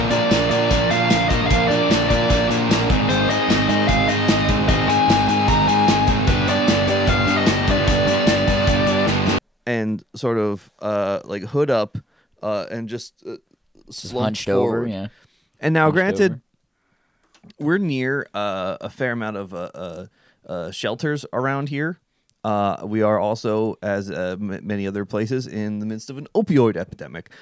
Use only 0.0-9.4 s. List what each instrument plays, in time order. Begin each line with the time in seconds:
Already playing: overdriven electric guitar A#2 D3 F3 A#3 D4 A#4
0.10 overdriven electric guitar A#2 D3 F3 A#3 D4 A#4, picked electric bass A#2, lead electric guitar D5, closed hi-hat
0.30 picked electric bass A#1, overdriven electric guitar A#2 D3 F3 A#3 D4 A#4, snare, closed hi-hat, tambourine
0.49 overdriven electric guitar A#2 D3 F3 A#3 D4 A#4, picked electric bass A#2, lead electric guitar D5, closed hi-hat
0.70 picked electric bass A#1, overdriven electric guitar A#2 D3 F3 A#3 D4 A#4, kick, closed hi-hat
0.90 overdriven electric guitar A#2 D3 F3 A#3 D4 A#4, picked electric bass A#2, lead electric guitar F5, closed hi-hat
1.10 picked electric bass A#1, overdriven electric guitar A#2 D3 F3 A#3 D4 A#4, snare, closed hi-hat, tambourine
1.29 overdriven electric guitar A#2 D3 F3 A#3 D4 A#4, picked electric bass A#2, lead electric guitar D#5, kick, closed hi-hat
1.41 picked electric bass A#1
1.47 picked electric bass A#1, overdriven electric guitar A#2 D3 F3, lead electric guitar F5, closed hi-hat
1.51 overdriven electric guitar A#3 D4 A#4, kick
1.68 overdriven electric guitar A#2 D3 F3 A#3 D4 A#4, picked electric bass A#2, lead electric guitar D5, closed hi-hat
1.89 picked electric bass A#1, overdriven electric guitar A#2 D3 F3 A#3 D4 A#4, snare, closed hi-hat, tambourine
2.08 overdriven electric guitar A#2 D3 F3 A#3 D4 A#4, picked electric bass A#2, lead electric guitar D5, kick, closed hi-hat
2.28 picked electric bass A#1, overdriven electric guitar A#2 D3 F3 A#3 D4 A#4, kick, closed hi-hat
2.48 overdriven electric guitar A#2 D3 F3 A#3 D4 A#4, picked electric bass A#2, closed hi-hat
2.69 picked electric bass A#1, overdriven electric guitar A#2 D3 F3 A#3 D4 A#4, snare, closed hi-hat, tambourine
2.88 picked electric bass G#1, overdriven electric guitar G#2 D#3 G#3 C4 D#4 G#4, kick, closed hi-hat
2.98 picked electric bass G#1
3.08 picked electric bass G#1, overdriven electric guitar G#2 D#3 G#3 C4 D#4 G#4, lead electric guitar C5, closed hi-hat
3.27 overdriven electric guitar G#2 D#3 G#3 C4 D#4 G#4, picked electric bass G#2, lead electric guitar D#5, closed hi-hat
3.48 picked electric bass G#1, overdriven electric guitar G#2 D#3 G#3 C4 D#4 G#4, snare, closed hi-hat, tambourine
3.68 overdriven electric guitar G#2 D#3 G#3 C4 D#4 G#4, picked electric bass G#2, lead electric guitar D#5, closed hi-hat
3.87 picked electric bass G#1, overdriven electric guitar G#2 D#3 G#3 C4 D#4 G#4, lead electric guitar F5, kick, closed hi-hat
4.08 overdriven electric guitar G#2 D#3 G#3 C4 D#4 G#4, picked electric bass G#2, lead electric guitar D#5, closed hi-hat
4.27 picked electric bass G#1, overdriven electric guitar G#2 D#3 G#3 C4 D#4 G#4, snare, closed hi-hat, tambourine
4.48 overdriven electric guitar G#2 D#3 G#3 C4 D#4 G#4, picked electric bass G#2, kick, closed hi-hat
4.59 picked electric bass G#1
4.68 picked electric bass G#1, overdriven electric guitar G#2 D#3 G#3 C4 D#4 G#4, lead electric guitar D#5, kick, closed hi-hat
4.87 overdriven electric guitar G#2 D#3 G#3 C4 D#4 G#4, picked electric bass G#2, lead electric guitar G#5, closed hi-hat
5.08 picked electric bass G#1, overdriven electric guitar G#2 D#3 G#3 C4 D#4 G#4, snare, closed hi-hat, tambourine
5.28 picked electric bass G#2, overdriven electric guitar G#2 D#3 G#3 C4 D#4 G#4, lead electric guitar G#5, closed hi-hat
5.48 picked electric bass G#1, overdriven electric guitar G#2 D#3 G#3 C4 D#4 G#4, lead electric guitar A#5, kick, closed hi-hat
5.67 overdriven electric guitar G#2 D#3 G#3 C4 D#4 G#4, picked electric bass G#2, lead electric guitar G#5, closed hi-hat
5.87 picked electric bass G#1, overdriven electric guitar G#2 D#3 G#3 C4 D#4 G#4, snare, closed hi-hat, tambourine
6.07 overdriven electric guitar G#2 D#3 G#3 C4 D#4 G#4, picked electric bass G#2, kick, closed hi-hat
6.18 picked electric bass G#1
6.27 picked electric bass G1, overdriven electric guitar G2 D3 G3 B3 D4 G4, lead electric guitar B4, kick, closed hi-hat
6.46 overdriven electric guitar G2 D3 G3 B3 D4 G4, picked electric bass G2, lead electric guitar D5, closed hi-hat
6.66 picked electric bass G1, overdriven electric guitar G2 D3 G3 B3 D4 G4, snare, closed hi-hat, tambourine
6.87 overdriven electric guitar G2 D3 G3 B3 D4 G4, picked electric bass G2, lead electric guitar D5, closed hi-hat
7.05 picked electric bass G1, overdriven electric guitar G2 D3 G3 B3 D4 G4, lead electric guitar F5, kick, closed hi-hat
7.26 overdriven electric guitar G2 D3 G3 B3 D4 G4, picked electric bass G2, closed hi-hat
7.37 lead electric guitar D#5
7.46 picked electric bass G1, overdriven electric guitar G2 D3 G3 B3 D4 G4, snare, closed hi-hat, tambourine
7.67 overdriven electric guitar G2 D3 G3 B3 D4 G4, picked electric bass G2, kick, closed hi-hat
7.71 lead electric guitar D5
7.77 picked electric bass G1
7.87 picked electric bass G1, overdriven electric guitar G2 D3 G3 B3 D4 G4, kick, closed hi-hat
8.06 overdriven electric guitar G2 D3 G3 B3 D4 G4, picked electric bass G2, closed hi-hat
8.26 picked electric bass G1, overdriven electric guitar G2 D3 G3 B3 D4 G4, snare, closed hi-hat, tambourine
8.47 overdriven electric guitar G2 D3 G3 B3 D4 G4, picked electric bass G2, kick, closed hi-hat
8.65 picked electric bass G1, overdriven electric guitar G2 D3 G3 B3 D4 G4, kick, closed hi-hat
8.85 overdriven electric guitar G2 D3 G3 B3 D4 G4, picked electric bass G2, closed hi-hat
9.05 picked electric bass G1, overdriven electric guitar G2 D3 G3 B3 D4 G4, snare
9.26 overdriven electric guitar G2 D3 G3 B3 D4 G4, picked electric bass G2, snare